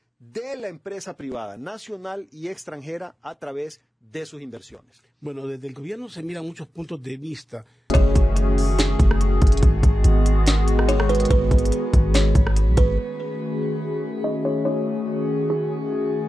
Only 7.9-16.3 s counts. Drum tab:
HH |x-----------x-----------x-----------o-----------x-----------x-----------x-----------x--x--x--x--|x-----------x-----------x-----------x-----------x-----------x-----------x-----------x--x--x--x--|x-----------x---x---x---x-----------x-----------x-----------x-----------x-----------x-----------|------------------------------------------------------------------------------------------------|
SD |------------------------------------------------o-----------------r-----------------------------|------------------------------------------------o-----------------r-----------r-----------------|------------------------------------------------o-----------------r-----------------------------|------------------------------------------------------------------------------------------------|
BD |o-----------o-----------------------------------------------o-----------------------o-----------|o-----------o-----------------------------------------------------------------------------------|o-----------o-----------------------o-----------------------o-----------------------o-----------|------------------------------------------------------------------------------------------------|

HH |------------------------------------------------------------------------------------------------|
SD |------------------------------------------------------------------------------------------------|
BD |------------------------------------------------------------------------------------------------|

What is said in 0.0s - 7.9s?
de la empresa privada, nacional y extranjera, a través de sus inversiones. Bueno, desde el gobierno se miran muchos puntos de vista,